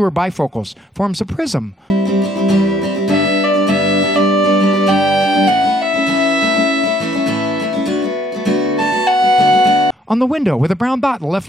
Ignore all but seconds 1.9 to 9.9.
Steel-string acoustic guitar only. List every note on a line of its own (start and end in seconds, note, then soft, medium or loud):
1.90 2.08 G3 soft
1.90 2.06 C4 soft
1.90 2.04 E4 soft
1.90 2.05 G4 soft
2.05 2.21 G3 soft
2.05 2.22 C4 soft
2.05 2.23 E4 soft
2.05 2.23 G4 soft
2.22 2.36 G3 soft
2.22 2.37 C4 soft
2.22 2.34 E4 medium
2.22 2.36 G4 soft
2.35 2.48 G3 soft
2.35 2.49 C4 soft
2.35 2.49 E4 soft
2.35 2.49 G4 soft
2.48 2.83 E2 medium
2.48 2.83 E3 medium
2.48 2.80 G3 medium
2.48 2.82 C4 medium
2.48 2.84 E4 medium
2.48 2.83 G4 medium
2.82 2.95 G3 soft
2.82 2.96 C4 soft
2.82 2.93 E4 medium
2.82 2.95 G4 medium
2.95 3.07 G3 soft
2.95 3.08 C4 soft
2.95 3.08 E4 soft
2.95 3.09 G4 soft
3.08 3.25 G2 medium
3.08 3.25 D3 medium
3.08 3.26 G3 medium
3.08 3.25 B3 medium
3.08 3.24 D4 medium
3.08 3.22 G4 medium
3.24 3.56 G3 soft
3.24 3.55 B3 soft
3.24 3.54 D4 soft
3.24 3.53 G4 soft
3.54 3.67 G3 soft
3.54 3.67 B3 soft
3.54 3.68 D4 soft
3.54 3.68 G4 soft
3.67 4.02 G2 medium
3.67 4.02 D3 medium
3.67 3.99 G3 medium
3.67 4.01 B3 medium
3.67 4.02 D4 medium
3.67 4.03 G4 medium
4.00 4.15 G3 soft
4.00 4.15 B3 soft
4.00 4.14 D4 soft
4.00 4.13 G4 soft
4.14 4.46 G3 soft
4.14 4.44 B3 soft
4.14 4.43 D4 soft
4.14 4.42 G4 soft
4.44 4.59 G3 soft
4.44 4.60 B3 soft
4.44 4.61 D4 soft
4.44 4.61 G4 soft
4.60 4.74 G3 soft
4.60 4.74 B3 soft
4.60 4.73 D4 soft
4.60 4.72 G4 soft
4.73 4.86 G3 soft
4.73 4.87 B3 soft
4.73 4.87 D4 soft
4.73 4.87 G4 soft
4.86 5.21 G2 medium
4.86 5.21 D3 medium
4.86 5.19 G3 medium
4.86 5.20 B3 medium
4.86 5.22 D4 medium
4.86 5.22 G4 medium
5.20 5.34 G3 soft
5.20 5.35 B3 soft
5.20 5.34 D4 soft
5.20 5.32 G4 soft
5.34 5.47 G3 soft
5.34 5.48 B3 soft
5.34 5.48 D4 soft
5.34 5.47 G4 soft
5.47 5.64 A2 soft
5.47 5.64 E3 medium
5.47 5.65 A3 medium
5.47 5.64 C#4 medium
5.47 5.62 E4 medium
5.64 5.96 A3 soft
5.64 5.94 C#4 soft
5.64 5.93 E4 soft
5.94 6.07 A3 soft
5.94 6.07 C#4 soft
5.94 6.07 E4 soft
6.06 6.41 A2 medium
6.06 6.40 E3 medium
6.06 6.41 A3 medium
6.06 6.42 C#4 medium
6.06 6.42 E4 medium
6.41 6.54 E3 soft
6.41 6.54 A3 soft
6.41 6.55 C#4 soft
6.41 6.53 E4 soft
6.54 6.85 A3 soft
6.54 6.84 C#4 soft
6.54 6.82 E4 soft
6.83 7.00 A3 soft
6.83 7.01 C#4 soft
6.83 7.00 E4 soft
7.00 7.13 E3 soft
7.00 7.14 A3 soft
7.00 7.13 C#4 medium
7.00 7.12 E4 medium
7.13 7.26 A3 soft
7.13 7.26 C#4 soft
7.13 7.26 E4 soft
7.26 7.60 A2 medium
7.26 7.58 E3 medium
7.26 7.60 A3 medium
7.26 7.61 C#4 medium
7.26 7.61 E4 medium
7.60 7.73 E3 soft
7.60 7.73 A3 soft
7.60 7.73 C#4 soft
7.60 7.72 E4 medium
7.73 7.85 A3 soft
7.73 7.86 C#4 soft
7.73 7.86 E4 soft
7.85 8.03 D3 medium
7.85 8.03 A3 medium
7.85 8.03 B3 medium
7.85 8.01 F#4 medium
8.02 8.34 A3 soft
8.02 8.33 B3 soft
8.02 8.31 F#4 soft
8.32 8.44 A3 soft
8.32 8.45 B3 soft
8.32 8.45 F#4 soft
8.45 8.78 D3 medium
8.45 8.79 A3 medium
8.45 8.80 B3 medium
8.45 8.80 F#4 medium
8.79 8.92 D3 soft
8.79 8.92 A3 soft
8.79 8.92 B3 soft
8.79 8.91 F#4 soft
8.92 9.23 A3 soft
8.92 9.22 B3 soft
8.92 9.21 F#4 soft
9.22 9.38 A3 soft
9.22 9.39 B3 soft
9.22 9.39 F#4 soft
9.38 9.51 D3 soft
9.38 9.52 A3 soft
9.38 9.52 B3 soft
9.38 9.50 F#4 medium
9.51 9.64 A3 soft
9.51 9.65 B3 soft
9.51 9.64 F#4 soft
9.64 9.91 D3 soft
9.64 9.91 A3 medium
9.64 9.91 B3 medium
9.64 9.91 F#4 medium